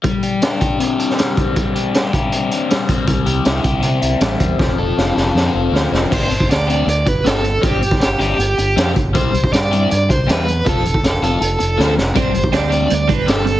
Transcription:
<<
  \new Staff \with { instrumentName = "Overdriven electric guitar" } { \time 4/4 \key c \major \tempo 4 = 159 r1 | r1 | r1 | r1 |
c''4 d''4 d''8 b'8 a'4 | g'4 g'8 g'2 r8 | c''4 d''4 d''8 c''8 b'4 | a'4 a'8 a'2 r8 |
c''4 d''4 d''8 b'8 a'4 | }
  \new Staff \with { instrumentName = "Overdriven electric guitar" } { \time 4/4 \key c \major g8 g'8 d'8 g'8 c'8 d'8 g8 c'8 | g8 g'8 d'8 g'8 c'8 d'8 g8 c'8 | g8 g'8 e'8 g'8 c'8 e'8 g8 c'8 | f8 a'8 f'8 a'8 c'8 f'8 f8 c'8 |
<c' d' g'>8 r4 <c' d' g'>8 r4 <c' d' g'>8 r8 | <c' d' g'>8 r4 <c' d' g'>8 r4 <c' d' g'>8 r8 | <g c' e' g'>8 r4 <g c' e' g'>8 r4 <g c' e' g'>8 r8 | <f c' f' a'>8 r4 <f c' f' a'>8 r4 <f c' f' a'>8 r8 |
<g c' d' g'>8 r4 <g c' d' g'>8 r4 <g c' d' g'>8 r8 | }
  \new Staff \with { instrumentName = "Clean electric guitar" } { \time 4/4 \key c \major r1 | r1 | r1 | r1 |
r1 | r1 | r1 | r1 |
<g c' d'>8 <g c'>8 <g c' d'>8 <g c'>8 <g c'>8 <g c' d'>8 <g c'>8 <g c'>8 | }
  \new Staff \with { instrumentName = "Fingered electric bass" } { \clef bass \time 4/4 \key c \major r1 | r1 | c,8 c,8 c,8 c,8 c8 c,8 a,,8 e,8 | f,,8 f,,8 f,,8 f,,8 f,8 f,,8 d,8 f,,8 |
g,,8 g,,8 d,4 d,8 g,,8 g,,4 | g,,4 g,,8 g,,8 g,,8 g,,8 f,8 g,,8 | c,8 c,8 g,4 g,8 c,8 e,4 | f,,4 f,,8 f,,8 f,,8 f,,8 d,8 f,,8 |
g,,8 g,,8 d,4 d,8 g,,8 g,,4 | }
  \new DrumStaff \with { instrumentName = "Drums" } \drummode { \time 4/4 <hh bd>8 hh8 <hh sn>8 <hh bd>8 hh8 hh16 sn16 <hh sn>8 <hh bd>8 | <hh bd>8 hh8 <hh sn>8 <hh bd>8 hh8 hh8 <hh sn>8 <hh bd>8 | <hh bd>8 hh8 <hh sn>8 <hh bd>8 hh8 hh8 <hh sn>8 <hh bd>8 | <bd sn>4 sn8 sn8 sn4 sn8 sn8 |
<cymc bd>8 hh16 bd16 <hh sn>8 hh8 hh8 <hh bd>8 <hh sn>8 hh8 | <hh bd>8 hh16 <bd sn>16 <hh sn>8 hh8 hh8 hh8 <hh sn>8 <hh bd>8 | <hh bd>8 hh16 bd16 <hh sn>8 hh8 hh8 <hh bd>8 <hh sn>8 hh8 | <hh bd>8 hh16 bd16 <hh sn>8 hh8 hh8 hh8 sn8 sn8 |
<hh bd>8 hh16 bd16 <hh sn>8 hh8 hh8 <hh bd>8 <hh sn>8 hh8 | }
>>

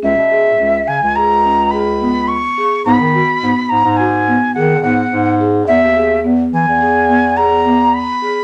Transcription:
<<
  \new Staff \with { instrumentName = "Flute" } { \time 5/4 \key cis \dorian \tempo 4 = 106 e''4. gis''8 ais''4 b''4 cis'''4 | b''4. ais''8 gis''4 fis''8 fis''4 r8 | e''4 r8 gis''4. ais''4 b''4 | }
  \new Staff \with { instrumentName = "Marimba" } { \time 5/4 \key cis \dorian cis'8 gis'8 cis'4 gis'8 cis'8 gis'8 b4 gis'8 | b8 fis'8 b4 fis'8 b8 gis'8 b4 gis'8 | b8 gis'8 b4 gis'8 b8 gis'8 b4 gis'8 | }
  \new Staff \with { instrumentName = "Bass clarinet" } { \clef bass \time 5/4 \key cis \dorian cis,16 b,8. cis,8 cis16 cis,2.~ cis,16 | gis,16 dis8 r16 gis,16 r16 gis,16 gis,4~ gis,16 dis8 gis,8 gis,4 | e,16 dis,8. e,8 e16 e,2.~ e,16 | }
>>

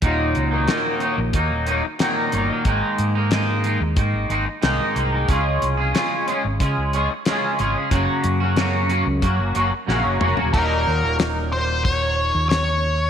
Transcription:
<<
  \new Staff \with { instrumentName = "Lead electric guitar" } { \time 4/4 \key ees \minor \tempo 4 = 91 r1 | r1 | r1 | r1 |
bes'4 r8 c''8 des''4 des''4 | }
  \new Staff \with { instrumentName = "Clean electric guitar" } { \time 4/4 \key ees \minor <ees, bes, ees ges bes ees'>8. <ees ges bes ees'>16 <ees, bes, ees ges bes ees'>8 <ees ges bes ees'>8 <ees ges bes ees'>8 <ees ges bes ees'>8 <ees, bes, ees ges bes ees'>8 <ees ges bes ees'>16 <ees ges bes ees'>16 | <aes, ees aes bes ees'>8. <aes bes ees'>16 <aes, ees aes bes ees'>8 <ees aes bes ees'>8 <ees aes bes ees'>8 <ees aes bes ees'>8 <aes, ees aes bes ees'>8 <ees aes bes ees'>16 <aes bes ees'>16 | <des aes des' f' aes'>8. <des' f' aes'>16 <des aes des' f' aes'>8 <aes des' f' aes'>8 <aes des' f' aes'>8 <aes des' f' aes'>8 <des aes des' f' aes'>8 <aes des' f' aes'>16 <des' f' aes'>16 | <ges, des ges bes des' ges'>8. <ges bes des' ges'>16 <ges, des ges bes des' ges'>8 <ges bes des' ges'>8 <ges bes des' ges'>8 <ges bes des' ges'>8 <ges, des ges bes des' ges'>8 <ges bes des' ges'>16 <ges bes des' ges'>16 |
<ees, bes, ees ges bes ees'>1 | }
  \new Staff \with { instrumentName = "Fingered electric bass" } { \clef bass \time 4/4 \key ees \minor ees,,8 des,8 r8. bes,,16 ees,16 ees,,8 r8. g,,16 r16 | aes,,16 r16 aes,4~ aes,16 ees,16 aes,16 aes,,16 aes,,16 r16 c,16 r16 c,8 | des,8 c,8 r8. aes,,16 des16 des,8 r8. aes,,16 r16 | ges,,16 r16 ges,4~ ges,16 des,16 ges,16 ges,,16 ges,,16 r16 bes,,16 ges,,16 f,,16 ees,,16 |
ees,,8 ees,16 ees,,2 ees,4~ ees,16 | }
  \new DrumStaff \with { instrumentName = "Drums" } \drummode { \time 4/4 <hh bd>8 hh8 <hh sn>8 hh8 <hh bd>8 hh8 <hh sn>8 hh8 | <hh bd>8 hh8 <hh sn>8 hh8 <hh bd>8 hh8 <hh sn>8 hh8 | <hh bd>8 hh8 <hh sn>8 hh8 <hh bd>8 hh8 <hh sn>8 hh8 | <hh bd>8 hh8 <hh sn>8 hh8 <hh bd>8 hh8 sn8 toml16 tomfh16 |
<cymc bd>4 <hho sn>4 <hho bd>4 <hho sn>4 | }
>>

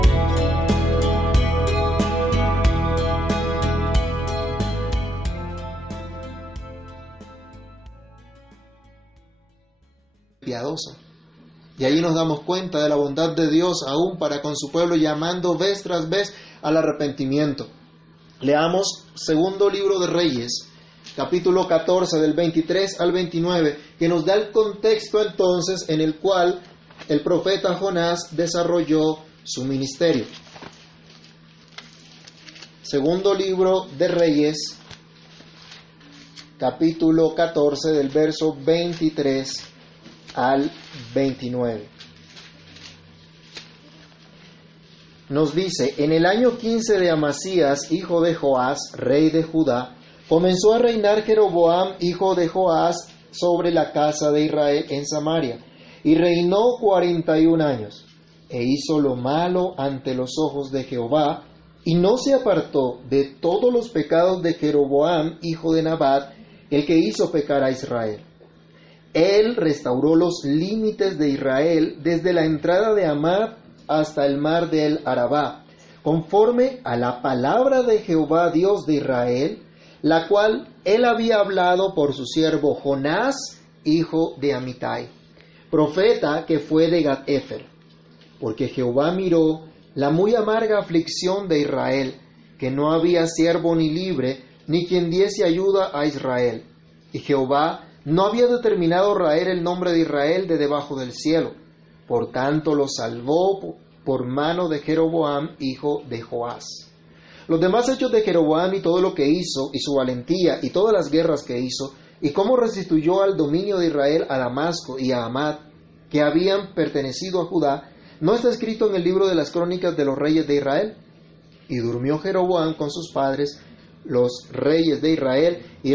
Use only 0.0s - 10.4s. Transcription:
<<
  \new Staff \with { instrumentName = "Analog synth pad" } { \time 4/4 \key e \mixolydian \tempo 4 = 92 << { <gis'' d'''>1~ | <gis'' d'''>1 | <a'' e'''>1~ | <a'' e'''>1 | } \\ { <b' e''>1~ | <b' e''>1 | <c'' e''>1 | <cis'' gis''>1 | } >> }
  \new Staff \with { instrumentName = "Twelve-string acoustic guitar" } { \time 4/4 \key e \mixolydian e8 d'8 gis'8 d'8 b8 gis'8 d'8 b8 | e8 d'8 gis'8 d'8 b8 gis'8 d'8 b8 | f8 c'8 e'8 c'8 a8 e'8 c'8 a8 | r8 b16 cis'16 e'8 cis'8 e8 e'8 cis'8 gis8 | }
  \new Staff \with { instrumentName = "Picked electric bass" } { \clef bass \time 4/4 \key e \mixolydian e,,4 e,,4 e,,4. fis,,8 | e,,4. e,,4. gis,,8 fis,,8 | f,,4 f,,4 f,,4. g,,8 | a,,4. gis,,4. cis,8 gis,,8 | }
  \new DrumStaff \with { instrumentName = "Drums" } \drummode { \time 4/4 <hh bd>4 <hh sn>4 <hh bd>4 <hh sn>4 | <hh bd>4 <hh sn>4 <hh bd>4 <hh sn>8 bd8 | <hh bd>4 <hh sn>4 <hh bd>4 <hh sn>4 | <hh bd>4 <hh sn>4 <hh bd>4 sn16 sn16 sn16 sn16 | }
>>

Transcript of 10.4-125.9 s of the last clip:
piadoso. Y ahí nos damos cuenta de la bondad de Dios aún para con su pueblo, llamando vez tras vez al arrepentimiento. Leamos segundo libro de Reyes, capítulo 14 del 23 al 29, que nos da el contexto entonces en el cual el profeta Jonás desarrolló su ministerio. Segundo libro de Reyes, capítulo 14 del verso 23 al 29. Nos dice, en el año 15 de Amasías, hijo de Joás, rey de Judá, comenzó a reinar Jeroboam, hijo de Joás, sobre la casa de Israel en Samaria, y reinó cuarenta y un años, e hizo lo malo ante los ojos de Jehová, y no se apartó de todos los pecados de Jeroboam, hijo de Nabat, el que hizo pecar a Israel. Él restauró los límites de Israel desde la entrada de Amad hasta el mar del Arabá, conforme a la palabra de Jehová Dios de Israel, la cual él había hablado por su siervo Jonás, hijo de Amitai, profeta que fue de Gat-Efer, porque Jehová miró la muy amarga aflicción de Israel, que no había siervo ni libre, ni quien diese ayuda a Israel. Y Jehová no había determinado raer el nombre de Israel de debajo del cielo. Por tanto lo salvó por mano de Jeroboam, hijo de Joás. Los demás hechos de Jeroboam y todo lo que hizo, y su valentía, y todas las guerras que hizo, y cómo restituyó al dominio de Israel a Damasco y a Amad, que habían pertenecido a Judá, no está escrito en el libro de las crónicas de los reyes de Israel. Y durmió Jeroboam con sus padres, los reyes de Israel y